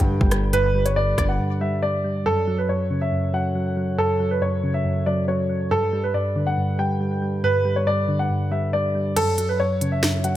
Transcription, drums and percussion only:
0, 0, Header, 1, 2, 480
1, 0, Start_track
1, 0, Tempo, 431655
1, 592, Time_signature, 4, 2, 24, 8
1, 11520, End_track
2, 0, Start_track
2, 0, Title_t, "Drums"
2, 233, Note_on_c, 9, 36, 100
2, 344, Note_off_c, 9, 36, 0
2, 349, Note_on_c, 9, 42, 82
2, 352, Note_on_c, 9, 37, 111
2, 460, Note_off_c, 9, 42, 0
2, 463, Note_off_c, 9, 37, 0
2, 591, Note_on_c, 9, 42, 80
2, 702, Note_off_c, 9, 42, 0
2, 952, Note_on_c, 9, 42, 79
2, 1063, Note_off_c, 9, 42, 0
2, 1311, Note_on_c, 9, 36, 93
2, 1312, Note_on_c, 9, 37, 103
2, 1313, Note_on_c, 9, 42, 82
2, 1422, Note_off_c, 9, 36, 0
2, 1424, Note_off_c, 9, 37, 0
2, 1425, Note_off_c, 9, 42, 0
2, 10191, Note_on_c, 9, 42, 79
2, 10192, Note_on_c, 9, 49, 90
2, 10303, Note_off_c, 9, 42, 0
2, 10303, Note_off_c, 9, 49, 0
2, 10431, Note_on_c, 9, 42, 79
2, 10542, Note_off_c, 9, 42, 0
2, 10913, Note_on_c, 9, 42, 83
2, 11024, Note_off_c, 9, 42, 0
2, 11151, Note_on_c, 9, 26, 97
2, 11151, Note_on_c, 9, 38, 120
2, 11152, Note_on_c, 9, 42, 70
2, 11262, Note_off_c, 9, 26, 0
2, 11262, Note_off_c, 9, 38, 0
2, 11263, Note_off_c, 9, 42, 0
2, 11388, Note_on_c, 9, 42, 81
2, 11499, Note_off_c, 9, 42, 0
2, 11520, End_track
0, 0, End_of_file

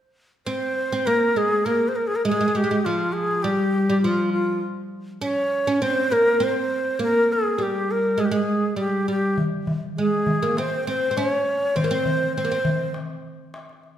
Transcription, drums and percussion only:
0, 0, Header, 1, 2, 480
1, 0, Start_track
1, 0, Tempo, 594059
1, 1820, Time_signature, 4, 2, 24, 8
1, 11291, End_track
2, 0, Start_track
2, 0, Title_t, "Darbuka"
2, 7576, Note_on_c, 9, 64, 63
2, 7656, Note_off_c, 9, 64, 0
2, 7816, Note_on_c, 9, 64, 66
2, 7896, Note_off_c, 9, 64, 0
2, 7940, Note_on_c, 9, 62, 20
2, 8021, Note_off_c, 9, 62, 0
2, 8295, Note_on_c, 9, 64, 67
2, 8376, Note_off_c, 9, 64, 0
2, 8417, Note_on_c, 9, 62, 23
2, 8498, Note_off_c, 9, 62, 0
2, 8541, Note_on_c, 9, 63, 55
2, 8622, Note_off_c, 9, 63, 0
2, 8662, Note_on_c, 9, 62, 20
2, 8743, Note_off_c, 9, 62, 0
2, 9023, Note_on_c, 9, 63, 54
2, 9104, Note_off_c, 9, 63, 0
2, 9145, Note_on_c, 9, 62, 21
2, 9226, Note_off_c, 9, 62, 0
2, 9263, Note_on_c, 9, 62, 21
2, 9344, Note_off_c, 9, 62, 0
2, 9503, Note_on_c, 9, 64, 64
2, 9584, Note_off_c, 9, 64, 0
2, 9742, Note_on_c, 9, 64, 69
2, 9822, Note_off_c, 9, 64, 0
2, 9864, Note_on_c, 9, 62, 24
2, 9945, Note_off_c, 9, 62, 0
2, 10220, Note_on_c, 9, 64, 77
2, 10301, Note_off_c, 9, 64, 0
2, 10342, Note_on_c, 9, 62, 24
2, 10423, Note_off_c, 9, 62, 0
2, 10458, Note_on_c, 9, 63, 53
2, 10539, Note_off_c, 9, 63, 0
2, 10583, Note_on_c, 9, 62, 20
2, 10664, Note_off_c, 9, 62, 0
2, 10940, Note_on_c, 9, 63, 52
2, 11020, Note_off_c, 9, 63, 0
2, 11064, Note_on_c, 9, 62, 22
2, 11144, Note_off_c, 9, 62, 0
2, 11178, Note_on_c, 9, 62, 20
2, 11259, Note_off_c, 9, 62, 0
2, 11291, End_track
0, 0, End_of_file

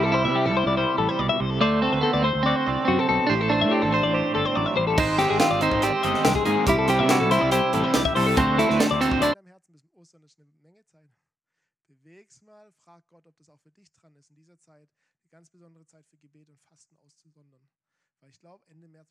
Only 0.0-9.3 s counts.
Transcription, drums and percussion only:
0, 0, Header, 1, 2, 480
1, 0, Start_track
1, 0, Tempo, 422238
1, 1835, Time_signature, 4, 2, 24, 8
1, 10621, End_track
2, 0, Start_track
2, 0, Title_t, "Drums"
2, 5657, Note_on_c, 9, 49, 99
2, 5659, Note_on_c, 9, 36, 115
2, 5771, Note_off_c, 9, 49, 0
2, 5772, Note_off_c, 9, 36, 0
2, 5899, Note_on_c, 9, 38, 36
2, 5899, Note_on_c, 9, 42, 70
2, 6013, Note_off_c, 9, 38, 0
2, 6013, Note_off_c, 9, 42, 0
2, 6135, Note_on_c, 9, 38, 118
2, 6135, Note_on_c, 9, 42, 86
2, 6249, Note_off_c, 9, 38, 0
2, 6249, Note_off_c, 9, 42, 0
2, 6376, Note_on_c, 9, 42, 71
2, 6489, Note_off_c, 9, 42, 0
2, 6497, Note_on_c, 9, 36, 69
2, 6610, Note_off_c, 9, 36, 0
2, 6618, Note_on_c, 9, 42, 86
2, 6731, Note_off_c, 9, 42, 0
2, 6860, Note_on_c, 9, 42, 71
2, 6974, Note_off_c, 9, 42, 0
2, 6982, Note_on_c, 9, 38, 34
2, 7096, Note_off_c, 9, 38, 0
2, 7102, Note_on_c, 9, 38, 115
2, 7102, Note_on_c, 9, 42, 100
2, 7216, Note_off_c, 9, 38, 0
2, 7216, Note_off_c, 9, 42, 0
2, 7219, Note_on_c, 9, 36, 75
2, 7333, Note_off_c, 9, 36, 0
2, 7338, Note_on_c, 9, 42, 71
2, 7452, Note_off_c, 9, 42, 0
2, 7578, Note_on_c, 9, 42, 106
2, 7579, Note_on_c, 9, 36, 109
2, 7691, Note_off_c, 9, 42, 0
2, 7693, Note_off_c, 9, 36, 0
2, 7818, Note_on_c, 9, 38, 36
2, 7818, Note_on_c, 9, 42, 82
2, 7932, Note_off_c, 9, 38, 0
2, 7932, Note_off_c, 9, 42, 0
2, 8060, Note_on_c, 9, 38, 110
2, 8060, Note_on_c, 9, 42, 99
2, 8174, Note_off_c, 9, 38, 0
2, 8174, Note_off_c, 9, 42, 0
2, 8310, Note_on_c, 9, 38, 34
2, 8310, Note_on_c, 9, 42, 75
2, 8424, Note_off_c, 9, 38, 0
2, 8424, Note_off_c, 9, 42, 0
2, 8543, Note_on_c, 9, 42, 97
2, 8657, Note_off_c, 9, 42, 0
2, 8788, Note_on_c, 9, 42, 71
2, 8901, Note_off_c, 9, 42, 0
2, 9024, Note_on_c, 9, 38, 111
2, 9024, Note_on_c, 9, 42, 99
2, 9137, Note_off_c, 9, 38, 0
2, 9137, Note_off_c, 9, 42, 0
2, 9153, Note_on_c, 9, 36, 80
2, 9267, Note_off_c, 9, 36, 0
2, 9275, Note_on_c, 9, 46, 86
2, 9389, Note_off_c, 9, 46, 0
2, 9517, Note_on_c, 9, 36, 122
2, 9519, Note_on_c, 9, 42, 98
2, 9631, Note_off_c, 9, 36, 0
2, 9632, Note_off_c, 9, 42, 0
2, 9767, Note_on_c, 9, 42, 68
2, 9881, Note_off_c, 9, 42, 0
2, 9890, Note_on_c, 9, 38, 35
2, 10003, Note_off_c, 9, 38, 0
2, 10007, Note_on_c, 9, 38, 112
2, 10007, Note_on_c, 9, 42, 93
2, 10121, Note_off_c, 9, 38, 0
2, 10121, Note_off_c, 9, 42, 0
2, 10248, Note_on_c, 9, 42, 70
2, 10361, Note_on_c, 9, 36, 69
2, 10362, Note_off_c, 9, 42, 0
2, 10475, Note_off_c, 9, 36, 0
2, 10479, Note_on_c, 9, 42, 85
2, 10593, Note_off_c, 9, 42, 0
2, 10621, End_track
0, 0, End_of_file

